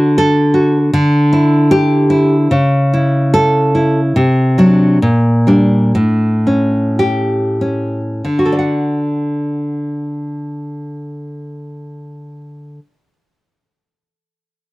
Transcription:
nylon-string guitar
Already playing: D3 F#4
0.18 A4
0.54 F#4
0.93 D3
1.33 E4
1.71 G4
2.10 E4
2.51 C#3
2.93 E4
3.34 A4
3.75 E4
4.16 C3
4.58 F#3 D4
5.02 A#2
5.47 G3 D4
5.95 A2
6.47 C#4
6.99 G4
7.61 C#4
8.25 D3
8.39 F#4
8.46 A4
8.52 D5
8.59 F#5

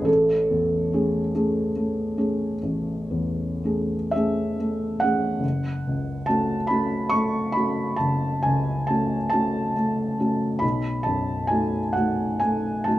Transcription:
felt piano
Already playing: G#3 G#4
0.01 A1 A4
0.51 E2
0.93 A3 C#4 G#4
1.35 A3 C#4 G#4
1.76 A3
2.17 A3 C#4 G#4
2.63 A1
3.11 E2
3.64 A3 C#4 G#4
4.11 E5
4.16 A3 C#4 G#4
4.60 A3
5.00 A3 C#4 F#5
5.04 G#4
5.39 F#1
5.87 C#2
6.26 A3 C#4 F#4 A5
6.67 A3 C#4 F#4 B5
7.09 A3 C#6
7.52 A3 C#4 B5
7.56 F#4
7.96 F#1 A5
8.43 C#2 G#5
8.87 A3 C#4 F#4 A5
9.30 A3 C#4 A5
9.34 F#4
9.76 A3
10.19 A3 C#4 F#4
10.59 B1 B5
11.03 F#2 A5
11.47 A3 D#4 F#4 G#5
11.93 A3 D#4 F#5
11.97 F#4
12.40 A3 G#5
12.84 A3 A5
12.88 D#4 F#4

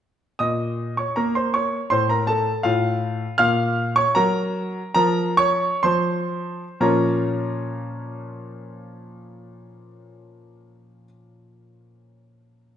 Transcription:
grand piano
0.39 A#2 D#5 D#6
0.97 C#5 C#6
1.16 A#3 A#4 A#5
1.35 C5 C6
1.54 C#5 C#6
1.90 A2 C5 C6
2.09 A#4 A#5
2.27 A4 A5
2.63 A2 F4 F5
3.38 A#2 F5 F6
3.96 C#5 C#6
4.15 F#3 A#4 A#5
4.94 F3 A#4 A#5
5.37 C#5 C#6
5.83 F3 C5 C6
6.80 A#2 F3 C#4 F4 A#4 C#5 A#5

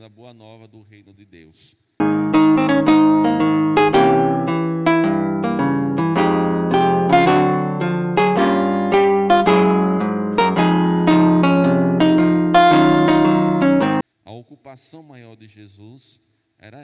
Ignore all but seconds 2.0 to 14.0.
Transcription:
hollow-body jazz guitar
Already playing: G#2 D#3 A#3 D#4 G#4
2.33 D#3 D#4
2.57 C4
2.69 C#4
2.86 G#2 D#4
3.24 A#3
3.40 D#3
3.77 G#4
3.93 C3 E3 A#3 C#4 G4
4.48 E3
4.87 E4
5.04 G2
5.44 A#3
5.59 C#3
5.98 E3
6.16 F2 F3 G#3 D#4 G4
6.71 C3 G4
7.09 C#3 F4
7.26 D3 F#3 C4 D4 F#4
7.81 F3
8.18 F#3 G#4
8.35 G2 G3 A#3 C#4 F4
8.92 G3 G4
9.30 F4
9.46 F#2 F#3 G#3 E4 G#4
10.00 G#2
10.38 F#2 A#4
10.56 F2 F3 G#3 D#4 G#4
11.07 F3 D#4
11.43 C#4
11.64 C3
12.00 D#4
12.18 F3
12.54 F4
12.71 D#3 F#3 C#4 D#4
13.08 D#4
13.25 F#3
13.62 C#4
13.80 G#2 D#3 C4

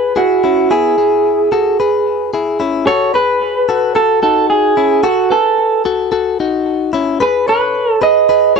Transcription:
clean electric guitar
Already playing: G#4 B4
0.16 E4 F#4 G#4
0.44 C#4 E4
0.71 B3 E4 G#4
0.98 E4 G#4
1.52 F#4 A4
1.80 G#4 B4
2.33 E4 G#4
2.60 C#4 E4
2.87 F#4 A4 C#5
3.14 G#4 B4
3.69 F#4 A4
3.95 F#4 A4
4.23 D#4 F#4 A4
4.50 G#4
4.77 C#4 E4
5.03 F#4 A4
5.30 A4 B4 G#5
5.85 F#4 A4
6.12 F#4 A4
6.40 D#4 F#4
6.93 C#4 E4
7.20 G#4 B4
7.48 A4 B4 C#5
7.92 A4
8.02 G#4 B4 D#5
8.29 G#4 B4
8.56 G#4 C#5

